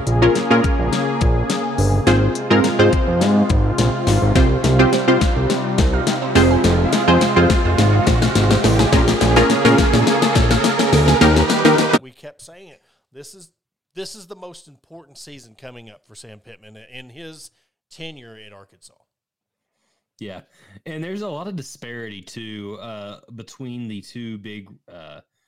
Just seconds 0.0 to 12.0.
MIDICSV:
0, 0, Header, 1, 7, 480
1, 0, Start_track
1, 0, Key_signature, -4, "minor"
1, 0, Tempo, 571429
1, 1739, Time_signature, 4, 2, 24, 8
1, 10064, End_track
2, 0, Start_track
2, 0, Title_t, "Synth stab"
2, 0, Program_c, 0, 62
2, 183, Note_on_c, 0, 61, 87
2, 185, Note_on_c, 0, 65, 78
2, 186, Note_on_c, 0, 68, 79
2, 187, Note_on_c, 0, 70, 98
2, 312, Note_off_c, 0, 61, 0
2, 313, Note_off_c, 0, 65, 0
2, 313, Note_off_c, 0, 68, 0
2, 314, Note_off_c, 0, 70, 0
2, 423, Note_on_c, 0, 61, 85
2, 424, Note_on_c, 0, 65, 80
2, 426, Note_on_c, 0, 68, 78
2, 427, Note_on_c, 0, 70, 101
2, 957, Note_off_c, 0, 61, 0
2, 958, Note_off_c, 0, 65, 0
2, 959, Note_off_c, 0, 68, 0
2, 959, Note_off_c, 0, 70, 0
2, 1735, Note_on_c, 0, 60, 85
2, 1737, Note_on_c, 0, 65, 78
2, 1738, Note_on_c, 0, 68, 83
2, 1739, Note_on_c, 0, 72, 97
2, 1940, Note_off_c, 0, 60, 0
2, 1941, Note_off_c, 0, 65, 0
2, 1942, Note_off_c, 0, 68, 0
2, 1942, Note_off_c, 0, 72, 0
2, 2102, Note_on_c, 0, 60, 89
2, 2104, Note_on_c, 0, 65, 85
2, 2106, Note_on_c, 0, 68, 77
2, 2107, Note_on_c, 0, 70, 100
2, 2232, Note_off_c, 0, 60, 0
2, 2233, Note_off_c, 0, 65, 0
2, 2233, Note_off_c, 0, 68, 0
2, 2234, Note_off_c, 0, 70, 0
2, 2343, Note_on_c, 0, 60, 86
2, 2344, Note_on_c, 0, 65, 76
2, 2345, Note_on_c, 0, 68, 78
2, 2347, Note_on_c, 0, 72, 98
2, 2877, Note_off_c, 0, 60, 0
2, 2878, Note_off_c, 0, 65, 0
2, 2879, Note_off_c, 0, 68, 0
2, 2879, Note_off_c, 0, 72, 0
2, 3656, Note_on_c, 0, 60, 94
2, 3657, Note_on_c, 0, 65, 83
2, 3659, Note_on_c, 0, 67, 81
2, 3660, Note_on_c, 0, 72, 100
2, 3861, Note_off_c, 0, 60, 0
2, 3861, Note_off_c, 0, 65, 0
2, 3862, Note_off_c, 0, 67, 0
2, 3863, Note_off_c, 0, 72, 0
2, 4023, Note_on_c, 0, 60, 88
2, 4025, Note_on_c, 0, 65, 81
2, 4026, Note_on_c, 0, 67, 84
2, 4028, Note_on_c, 0, 72, 96
2, 4152, Note_off_c, 0, 60, 0
2, 4153, Note_off_c, 0, 65, 0
2, 4154, Note_off_c, 0, 67, 0
2, 4154, Note_off_c, 0, 72, 0
2, 4263, Note_on_c, 0, 60, 88
2, 4265, Note_on_c, 0, 65, 81
2, 4266, Note_on_c, 0, 67, 81
2, 4267, Note_on_c, 0, 72, 101
2, 4797, Note_off_c, 0, 60, 0
2, 4798, Note_off_c, 0, 65, 0
2, 4799, Note_off_c, 0, 67, 0
2, 4799, Note_off_c, 0, 72, 0
2, 5335, Note_on_c, 0, 60, 93
2, 5337, Note_on_c, 0, 65, 84
2, 5338, Note_on_c, 0, 68, 87
2, 5340, Note_on_c, 0, 72, 105
2, 5817, Note_off_c, 0, 60, 0
2, 5818, Note_off_c, 0, 65, 0
2, 5818, Note_off_c, 0, 68, 0
2, 5819, Note_off_c, 0, 72, 0
2, 5943, Note_on_c, 0, 60, 89
2, 5944, Note_on_c, 0, 65, 82
2, 5946, Note_on_c, 0, 68, 80
2, 5947, Note_on_c, 0, 72, 96
2, 6072, Note_off_c, 0, 60, 0
2, 6073, Note_off_c, 0, 65, 0
2, 6074, Note_off_c, 0, 68, 0
2, 6074, Note_off_c, 0, 72, 0
2, 6183, Note_on_c, 0, 60, 86
2, 6185, Note_on_c, 0, 65, 83
2, 6186, Note_on_c, 0, 68, 80
2, 6188, Note_on_c, 0, 72, 95
2, 6718, Note_off_c, 0, 60, 0
2, 6718, Note_off_c, 0, 65, 0
2, 6719, Note_off_c, 0, 68, 0
2, 6720, Note_off_c, 0, 72, 0
2, 7496, Note_on_c, 0, 61, 88
2, 7498, Note_on_c, 0, 65, 87
2, 7499, Note_on_c, 0, 68, 82
2, 7500, Note_on_c, 0, 70, 100
2, 7701, Note_off_c, 0, 61, 0
2, 7701, Note_off_c, 0, 65, 0
2, 7702, Note_off_c, 0, 68, 0
2, 7703, Note_off_c, 0, 70, 0
2, 7863, Note_on_c, 0, 61, 89
2, 7865, Note_on_c, 0, 65, 85
2, 7866, Note_on_c, 0, 68, 85
2, 7868, Note_on_c, 0, 70, 101
2, 7992, Note_off_c, 0, 61, 0
2, 7993, Note_off_c, 0, 65, 0
2, 7994, Note_off_c, 0, 68, 0
2, 7994, Note_off_c, 0, 70, 0
2, 8103, Note_on_c, 0, 61, 91
2, 8105, Note_on_c, 0, 65, 83
2, 8106, Note_on_c, 0, 68, 80
2, 8107, Note_on_c, 0, 70, 100
2, 8637, Note_off_c, 0, 61, 0
2, 8638, Note_off_c, 0, 65, 0
2, 8639, Note_off_c, 0, 68, 0
2, 8639, Note_off_c, 0, 70, 0
2, 9416, Note_on_c, 0, 58, 94
2, 9417, Note_on_c, 0, 63, 81
2, 9419, Note_on_c, 0, 67, 82
2, 9420, Note_on_c, 0, 70, 104
2, 9621, Note_off_c, 0, 58, 0
2, 9621, Note_off_c, 0, 63, 0
2, 9622, Note_off_c, 0, 67, 0
2, 9623, Note_off_c, 0, 70, 0
2, 9783, Note_on_c, 0, 58, 90
2, 9785, Note_on_c, 0, 63, 83
2, 9786, Note_on_c, 0, 67, 81
2, 9787, Note_on_c, 0, 70, 100
2, 9912, Note_off_c, 0, 58, 0
2, 9913, Note_off_c, 0, 63, 0
2, 9913, Note_off_c, 0, 67, 0
2, 9914, Note_off_c, 0, 70, 0
2, 10023, Note_on_c, 0, 58, 89
2, 10024, Note_on_c, 0, 63, 84
2, 10025, Note_on_c, 0, 67, 82
2, 10027, Note_on_c, 0, 70, 104
2, 10064, Note_off_c, 0, 58, 0
2, 10064, Note_off_c, 0, 63, 0
2, 10064, Note_off_c, 0, 67, 0
2, 10064, Note_off_c, 0, 70, 0
2, 10064, End_track
3, 0, Start_track
3, 0, Title_t, "Synth pluck"
3, 0, Program_c, 1, 84
3, 3658, Note_on_c, 1, 53, 86
3, 3766, Note_off_c, 1, 53, 0
3, 3898, Note_on_c, 1, 55, 80
3, 4006, Note_off_c, 1, 55, 0
3, 4025, Note_on_c, 1, 67, 82
3, 4121, Note_off_c, 1, 67, 0
3, 4138, Note_on_c, 1, 60, 92
3, 4246, Note_off_c, 1, 60, 0
3, 4265, Note_on_c, 1, 77, 84
3, 4361, Note_off_c, 1, 77, 0
3, 4378, Note_on_c, 1, 53, 81
3, 4486, Note_off_c, 1, 53, 0
3, 4505, Note_on_c, 1, 60, 76
3, 4601, Note_off_c, 1, 60, 0
3, 4858, Note_on_c, 1, 60, 85
3, 4966, Note_off_c, 1, 60, 0
3, 4986, Note_on_c, 1, 77, 78
3, 5081, Note_off_c, 1, 77, 0
3, 5226, Note_on_c, 1, 60, 77
3, 5321, Note_off_c, 1, 60, 0
3, 5338, Note_on_c, 1, 56, 83
3, 5446, Note_off_c, 1, 56, 0
3, 5466, Note_on_c, 1, 68, 81
3, 5561, Note_off_c, 1, 68, 0
3, 5578, Note_on_c, 1, 53, 87
3, 5686, Note_off_c, 1, 53, 0
3, 5818, Note_on_c, 1, 56, 83
3, 5926, Note_off_c, 1, 56, 0
3, 5945, Note_on_c, 1, 68, 82
3, 6041, Note_off_c, 1, 68, 0
3, 6059, Note_on_c, 1, 60, 89
3, 6166, Note_off_c, 1, 60, 0
3, 6186, Note_on_c, 1, 77, 85
3, 6281, Note_off_c, 1, 77, 0
3, 6299, Note_on_c, 1, 53, 79
3, 6406, Note_off_c, 1, 53, 0
3, 6426, Note_on_c, 1, 60, 76
3, 6521, Note_off_c, 1, 60, 0
3, 6779, Note_on_c, 1, 60, 83
3, 6886, Note_off_c, 1, 60, 0
3, 6906, Note_on_c, 1, 77, 81
3, 7001, Note_off_c, 1, 77, 0
3, 7146, Note_on_c, 1, 60, 80
3, 7241, Note_off_c, 1, 60, 0
3, 7259, Note_on_c, 1, 56, 84
3, 7366, Note_off_c, 1, 56, 0
3, 7386, Note_on_c, 1, 68, 82
3, 7481, Note_off_c, 1, 68, 0
3, 7498, Note_on_c, 1, 53, 97
3, 7606, Note_off_c, 1, 53, 0
3, 7739, Note_on_c, 1, 58, 84
3, 7846, Note_off_c, 1, 58, 0
3, 7866, Note_on_c, 1, 68, 83
3, 7961, Note_off_c, 1, 68, 0
3, 7979, Note_on_c, 1, 61, 87
3, 8086, Note_off_c, 1, 61, 0
3, 8105, Note_on_c, 1, 77, 83
3, 8201, Note_off_c, 1, 77, 0
3, 8218, Note_on_c, 1, 53, 82
3, 8326, Note_off_c, 1, 53, 0
3, 8346, Note_on_c, 1, 61, 76
3, 8441, Note_off_c, 1, 61, 0
3, 8699, Note_on_c, 1, 61, 81
3, 8806, Note_off_c, 1, 61, 0
3, 8826, Note_on_c, 1, 77, 85
3, 8921, Note_off_c, 1, 77, 0
3, 9066, Note_on_c, 1, 61, 75
3, 9161, Note_off_c, 1, 61, 0
3, 9179, Note_on_c, 1, 58, 86
3, 9286, Note_off_c, 1, 58, 0
3, 9306, Note_on_c, 1, 68, 86
3, 9401, Note_off_c, 1, 68, 0
3, 9418, Note_on_c, 1, 51, 91
3, 9526, Note_off_c, 1, 51, 0
3, 9658, Note_on_c, 1, 55, 83
3, 9766, Note_off_c, 1, 55, 0
3, 9785, Note_on_c, 1, 67, 80
3, 9881, Note_off_c, 1, 67, 0
3, 9898, Note_on_c, 1, 58, 93
3, 10006, Note_off_c, 1, 58, 0
3, 10025, Note_on_c, 1, 75, 86
3, 10064, Note_off_c, 1, 75, 0
3, 10064, End_track
4, 0, Start_track
4, 0, Title_t, "Analog synth pad"
4, 0, Program_c, 2, 89
4, 0, Note_on_c, 2, 49, 81
4, 0, Note_on_c, 2, 58, 74
4, 0, Note_on_c, 2, 68, 95
4, 1719, Note_off_c, 2, 49, 0
4, 1719, Note_off_c, 2, 58, 0
4, 1719, Note_off_c, 2, 68, 0
4, 1738, Note_on_c, 2, 48, 81
4, 1738, Note_on_c, 2, 56, 77
4, 1738, Note_on_c, 2, 65, 94
4, 3639, Note_off_c, 2, 56, 0
4, 3659, Note_on_c, 2, 55, 74
4, 5304, Note_off_c, 2, 65, 0
4, 5322, Note_off_c, 2, 55, 0
4, 5338, Note_on_c, 2, 56, 77
4, 5338, Note_on_c, 2, 65, 93
4, 7464, Note_off_c, 2, 48, 0
4, 7476, Note_off_c, 2, 65, 0
4, 7477, Note_off_c, 2, 56, 0
4, 7499, Note_on_c, 2, 49, 85
4, 7499, Note_on_c, 2, 58, 78
4, 7499, Note_on_c, 2, 68, 92
4, 9399, Note_off_c, 2, 49, 0
4, 9400, Note_off_c, 2, 68, 0
4, 9418, Note_on_c, 2, 67, 90
4, 9419, Note_on_c, 2, 51, 81
4, 10064, Note_off_c, 2, 51, 0
4, 10064, Note_off_c, 2, 58, 0
4, 10064, Note_off_c, 2, 67, 0
4, 10064, End_track
5, 0, Start_track
5, 0, Title_t, "Analog synth bass"
5, 0, Program_c, 3, 38
5, 59, Note_on_c, 3, 34, 102
5, 240, Note_off_c, 3, 34, 0
5, 298, Note_on_c, 3, 46, 50
5, 349, Note_off_c, 3, 46, 0
5, 426, Note_on_c, 3, 46, 96
5, 511, Note_off_c, 3, 46, 0
5, 666, Note_on_c, 3, 34, 101
5, 751, Note_off_c, 3, 34, 0
5, 1020, Note_on_c, 3, 34, 90
5, 1201, Note_off_c, 3, 34, 0
5, 1498, Note_on_c, 3, 31, 96
5, 1680, Note_off_c, 3, 31, 0
5, 1738, Note_on_c, 3, 32, 107
5, 1920, Note_off_c, 3, 32, 0
5, 2106, Note_on_c, 3, 44, 101
5, 2191, Note_off_c, 3, 44, 0
5, 2219, Note_on_c, 3, 44, 51
5, 2269, Note_off_c, 3, 44, 0
5, 2345, Note_on_c, 3, 44, 100
5, 2431, Note_off_c, 3, 44, 0
5, 2585, Note_on_c, 3, 41, 96
5, 2698, Note_on_c, 3, 44, 106
5, 2711, Note_off_c, 3, 41, 0
5, 2880, Note_off_c, 3, 44, 0
5, 2941, Note_on_c, 3, 32, 106
5, 3122, Note_off_c, 3, 32, 0
5, 3178, Note_on_c, 3, 34, 98
5, 3275, Note_off_c, 3, 34, 0
5, 3418, Note_on_c, 3, 32, 90
5, 3515, Note_off_c, 3, 32, 0
5, 3545, Note_on_c, 3, 32, 94
5, 3631, Note_off_c, 3, 32, 0
5, 3658, Note_on_c, 3, 36, 106
5, 3840, Note_off_c, 3, 36, 0
5, 3898, Note_on_c, 3, 36, 110
5, 4080, Note_off_c, 3, 36, 0
5, 4138, Note_on_c, 3, 48, 50
5, 4189, Note_off_c, 3, 48, 0
5, 4265, Note_on_c, 3, 48, 92
5, 4351, Note_off_c, 3, 48, 0
5, 4505, Note_on_c, 3, 36, 101
5, 4591, Note_off_c, 3, 36, 0
5, 4861, Note_on_c, 3, 36, 96
5, 5042, Note_off_c, 3, 36, 0
5, 5338, Note_on_c, 3, 29, 100
5, 5520, Note_off_c, 3, 29, 0
5, 5578, Note_on_c, 3, 29, 106
5, 5760, Note_off_c, 3, 29, 0
5, 5946, Note_on_c, 3, 41, 94
5, 6031, Note_off_c, 3, 41, 0
5, 6059, Note_on_c, 3, 41, 51
5, 6110, Note_off_c, 3, 41, 0
5, 6186, Note_on_c, 3, 41, 105
5, 6271, Note_off_c, 3, 41, 0
5, 6426, Note_on_c, 3, 29, 96
5, 6511, Note_off_c, 3, 29, 0
5, 6538, Note_on_c, 3, 32, 102
5, 6720, Note_off_c, 3, 32, 0
5, 6781, Note_on_c, 3, 34, 94
5, 6962, Note_off_c, 3, 34, 0
5, 7018, Note_on_c, 3, 32, 97
5, 7200, Note_off_c, 3, 32, 0
5, 7258, Note_on_c, 3, 33, 98
5, 7440, Note_off_c, 3, 33, 0
5, 7498, Note_on_c, 3, 34, 104
5, 7680, Note_off_c, 3, 34, 0
5, 7738, Note_on_c, 3, 34, 109
5, 7920, Note_off_c, 3, 34, 0
5, 7978, Note_on_c, 3, 46, 52
5, 8029, Note_off_c, 3, 46, 0
5, 8105, Note_on_c, 3, 46, 96
5, 8191, Note_off_c, 3, 46, 0
5, 8345, Note_on_c, 3, 34, 102
5, 8431, Note_off_c, 3, 34, 0
5, 8701, Note_on_c, 3, 34, 107
5, 8882, Note_off_c, 3, 34, 0
5, 9177, Note_on_c, 3, 38, 98
5, 9360, Note_off_c, 3, 38, 0
5, 9417, Note_on_c, 3, 39, 108
5, 9600, Note_off_c, 3, 39, 0
5, 9785, Note_on_c, 3, 51, 87
5, 9871, Note_off_c, 3, 51, 0
5, 9898, Note_on_c, 3, 51, 53
5, 9949, Note_off_c, 3, 51, 0
5, 10025, Note_on_c, 3, 51, 99
5, 10064, Note_off_c, 3, 51, 0
5, 10064, End_track
6, 0, Start_track
6, 0, Title_t, "Riser"
6, 0, Program_c, 4, 103
6, 0, Note_on_c, 4, 60, 78
6, 10064, Note_off_c, 4, 60, 0
6, 10064, End_track
7, 0, Start_track
7, 0, Title_t, "Drums"
7, 57, Note_on_c, 9, 42, 85
7, 141, Note_off_c, 9, 42, 0
7, 297, Note_on_c, 9, 42, 88
7, 298, Note_on_c, 9, 38, 70
7, 381, Note_off_c, 9, 42, 0
7, 382, Note_off_c, 9, 38, 0
7, 538, Note_on_c, 9, 42, 60
7, 540, Note_on_c, 9, 36, 91
7, 622, Note_off_c, 9, 42, 0
7, 624, Note_off_c, 9, 36, 0
7, 778, Note_on_c, 9, 38, 70
7, 779, Note_on_c, 9, 42, 78
7, 862, Note_off_c, 9, 38, 0
7, 863, Note_off_c, 9, 42, 0
7, 1016, Note_on_c, 9, 42, 64
7, 1020, Note_on_c, 9, 36, 92
7, 1100, Note_off_c, 9, 42, 0
7, 1104, Note_off_c, 9, 36, 0
7, 1257, Note_on_c, 9, 42, 103
7, 1258, Note_on_c, 9, 38, 82
7, 1341, Note_off_c, 9, 42, 0
7, 1342, Note_off_c, 9, 38, 0
7, 1498, Note_on_c, 9, 46, 77
7, 1582, Note_off_c, 9, 46, 0
7, 1738, Note_on_c, 9, 38, 81
7, 1738, Note_on_c, 9, 42, 81
7, 1822, Note_off_c, 9, 38, 0
7, 1822, Note_off_c, 9, 42, 0
7, 1977, Note_on_c, 9, 42, 90
7, 2061, Note_off_c, 9, 42, 0
7, 2218, Note_on_c, 9, 42, 91
7, 2219, Note_on_c, 9, 38, 78
7, 2302, Note_off_c, 9, 42, 0
7, 2303, Note_off_c, 9, 38, 0
7, 2459, Note_on_c, 9, 42, 64
7, 2460, Note_on_c, 9, 36, 91
7, 2543, Note_off_c, 9, 42, 0
7, 2544, Note_off_c, 9, 36, 0
7, 2698, Note_on_c, 9, 38, 77
7, 2699, Note_on_c, 9, 42, 80
7, 2782, Note_off_c, 9, 38, 0
7, 2783, Note_off_c, 9, 42, 0
7, 2936, Note_on_c, 9, 42, 63
7, 2941, Note_on_c, 9, 36, 90
7, 3020, Note_off_c, 9, 42, 0
7, 3025, Note_off_c, 9, 36, 0
7, 3178, Note_on_c, 9, 42, 105
7, 3179, Note_on_c, 9, 38, 92
7, 3262, Note_off_c, 9, 42, 0
7, 3263, Note_off_c, 9, 38, 0
7, 3418, Note_on_c, 9, 38, 81
7, 3418, Note_on_c, 9, 46, 74
7, 3502, Note_off_c, 9, 38, 0
7, 3502, Note_off_c, 9, 46, 0
7, 3658, Note_on_c, 9, 36, 120
7, 3658, Note_on_c, 9, 38, 86
7, 3658, Note_on_c, 9, 42, 80
7, 3742, Note_off_c, 9, 36, 0
7, 3742, Note_off_c, 9, 38, 0
7, 3742, Note_off_c, 9, 42, 0
7, 3897, Note_on_c, 9, 42, 89
7, 3899, Note_on_c, 9, 38, 91
7, 3981, Note_off_c, 9, 42, 0
7, 3983, Note_off_c, 9, 38, 0
7, 4139, Note_on_c, 9, 38, 89
7, 4139, Note_on_c, 9, 42, 85
7, 4223, Note_off_c, 9, 38, 0
7, 4223, Note_off_c, 9, 42, 0
7, 4378, Note_on_c, 9, 42, 64
7, 4379, Note_on_c, 9, 38, 87
7, 4380, Note_on_c, 9, 36, 94
7, 4462, Note_off_c, 9, 42, 0
7, 4463, Note_off_c, 9, 38, 0
7, 4464, Note_off_c, 9, 36, 0
7, 4619, Note_on_c, 9, 38, 90
7, 4620, Note_on_c, 9, 42, 80
7, 4703, Note_off_c, 9, 38, 0
7, 4704, Note_off_c, 9, 42, 0
7, 4857, Note_on_c, 9, 42, 65
7, 4859, Note_on_c, 9, 38, 91
7, 4861, Note_on_c, 9, 36, 92
7, 4941, Note_off_c, 9, 42, 0
7, 4943, Note_off_c, 9, 38, 0
7, 4945, Note_off_c, 9, 36, 0
7, 5098, Note_on_c, 9, 38, 98
7, 5098, Note_on_c, 9, 42, 102
7, 5182, Note_off_c, 9, 38, 0
7, 5182, Note_off_c, 9, 42, 0
7, 5338, Note_on_c, 9, 38, 92
7, 5338, Note_on_c, 9, 46, 76
7, 5422, Note_off_c, 9, 38, 0
7, 5422, Note_off_c, 9, 46, 0
7, 5578, Note_on_c, 9, 38, 97
7, 5578, Note_on_c, 9, 42, 85
7, 5662, Note_off_c, 9, 38, 0
7, 5662, Note_off_c, 9, 42, 0
7, 5817, Note_on_c, 9, 42, 91
7, 5819, Note_on_c, 9, 38, 102
7, 5901, Note_off_c, 9, 42, 0
7, 5903, Note_off_c, 9, 38, 0
7, 6058, Note_on_c, 9, 42, 88
7, 6059, Note_on_c, 9, 38, 93
7, 6142, Note_off_c, 9, 42, 0
7, 6143, Note_off_c, 9, 38, 0
7, 6298, Note_on_c, 9, 38, 92
7, 6298, Note_on_c, 9, 42, 64
7, 6300, Note_on_c, 9, 36, 96
7, 6382, Note_off_c, 9, 38, 0
7, 6382, Note_off_c, 9, 42, 0
7, 6384, Note_off_c, 9, 36, 0
7, 6538, Note_on_c, 9, 38, 100
7, 6539, Note_on_c, 9, 42, 82
7, 6622, Note_off_c, 9, 38, 0
7, 6623, Note_off_c, 9, 42, 0
7, 6776, Note_on_c, 9, 42, 66
7, 6778, Note_on_c, 9, 38, 98
7, 6781, Note_on_c, 9, 36, 92
7, 6860, Note_off_c, 9, 42, 0
7, 6862, Note_off_c, 9, 38, 0
7, 6865, Note_off_c, 9, 36, 0
7, 6905, Note_on_c, 9, 38, 105
7, 6989, Note_off_c, 9, 38, 0
7, 7018, Note_on_c, 9, 38, 105
7, 7018, Note_on_c, 9, 42, 103
7, 7102, Note_off_c, 9, 38, 0
7, 7102, Note_off_c, 9, 42, 0
7, 7145, Note_on_c, 9, 38, 104
7, 7229, Note_off_c, 9, 38, 0
7, 7258, Note_on_c, 9, 38, 103
7, 7258, Note_on_c, 9, 46, 75
7, 7342, Note_off_c, 9, 38, 0
7, 7342, Note_off_c, 9, 46, 0
7, 7386, Note_on_c, 9, 38, 99
7, 7470, Note_off_c, 9, 38, 0
7, 7498, Note_on_c, 9, 36, 119
7, 7498, Note_on_c, 9, 38, 108
7, 7498, Note_on_c, 9, 42, 86
7, 7582, Note_off_c, 9, 36, 0
7, 7582, Note_off_c, 9, 38, 0
7, 7582, Note_off_c, 9, 42, 0
7, 7625, Note_on_c, 9, 38, 106
7, 7709, Note_off_c, 9, 38, 0
7, 7736, Note_on_c, 9, 42, 93
7, 7738, Note_on_c, 9, 38, 105
7, 7820, Note_off_c, 9, 42, 0
7, 7822, Note_off_c, 9, 38, 0
7, 7865, Note_on_c, 9, 38, 109
7, 7949, Note_off_c, 9, 38, 0
7, 7978, Note_on_c, 9, 38, 105
7, 7978, Note_on_c, 9, 42, 88
7, 8062, Note_off_c, 9, 38, 0
7, 8062, Note_off_c, 9, 42, 0
7, 8105, Note_on_c, 9, 38, 109
7, 8189, Note_off_c, 9, 38, 0
7, 8218, Note_on_c, 9, 38, 106
7, 8218, Note_on_c, 9, 42, 63
7, 8220, Note_on_c, 9, 36, 97
7, 8302, Note_off_c, 9, 38, 0
7, 8302, Note_off_c, 9, 42, 0
7, 8304, Note_off_c, 9, 36, 0
7, 8345, Note_on_c, 9, 38, 108
7, 8429, Note_off_c, 9, 38, 0
7, 8459, Note_on_c, 9, 38, 109
7, 8460, Note_on_c, 9, 42, 85
7, 8543, Note_off_c, 9, 38, 0
7, 8544, Note_off_c, 9, 42, 0
7, 8586, Note_on_c, 9, 38, 109
7, 8670, Note_off_c, 9, 38, 0
7, 8696, Note_on_c, 9, 42, 64
7, 8699, Note_on_c, 9, 38, 108
7, 8701, Note_on_c, 9, 36, 91
7, 8780, Note_off_c, 9, 42, 0
7, 8783, Note_off_c, 9, 38, 0
7, 8785, Note_off_c, 9, 36, 0
7, 8826, Note_on_c, 9, 38, 120
7, 8910, Note_off_c, 9, 38, 0
7, 8938, Note_on_c, 9, 42, 110
7, 8939, Note_on_c, 9, 38, 117
7, 9022, Note_off_c, 9, 42, 0
7, 9023, Note_off_c, 9, 38, 0
7, 9066, Note_on_c, 9, 38, 108
7, 9150, Note_off_c, 9, 38, 0
7, 9178, Note_on_c, 9, 46, 80
7, 9179, Note_on_c, 9, 38, 108
7, 9262, Note_off_c, 9, 46, 0
7, 9263, Note_off_c, 9, 38, 0
7, 9306, Note_on_c, 9, 38, 114
7, 9390, Note_off_c, 9, 38, 0
7, 9418, Note_on_c, 9, 38, 116
7, 9418, Note_on_c, 9, 42, 88
7, 9502, Note_off_c, 9, 38, 0
7, 9502, Note_off_c, 9, 42, 0
7, 9546, Note_on_c, 9, 38, 113
7, 9630, Note_off_c, 9, 38, 0
7, 9656, Note_on_c, 9, 42, 89
7, 9658, Note_on_c, 9, 38, 121
7, 9740, Note_off_c, 9, 42, 0
7, 9742, Note_off_c, 9, 38, 0
7, 9785, Note_on_c, 9, 38, 116
7, 9869, Note_off_c, 9, 38, 0
7, 9898, Note_on_c, 9, 38, 117
7, 9898, Note_on_c, 9, 42, 90
7, 9982, Note_off_c, 9, 38, 0
7, 9982, Note_off_c, 9, 42, 0
7, 10025, Note_on_c, 9, 38, 122
7, 10064, Note_off_c, 9, 38, 0
7, 10064, End_track
0, 0, End_of_file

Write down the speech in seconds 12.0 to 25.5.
we kept saying it, this is this is the most important season coming up for Sam Pittman in his tenure at Arkansas. Yeah, and there's a lot of disparity too uh, between the two big uh,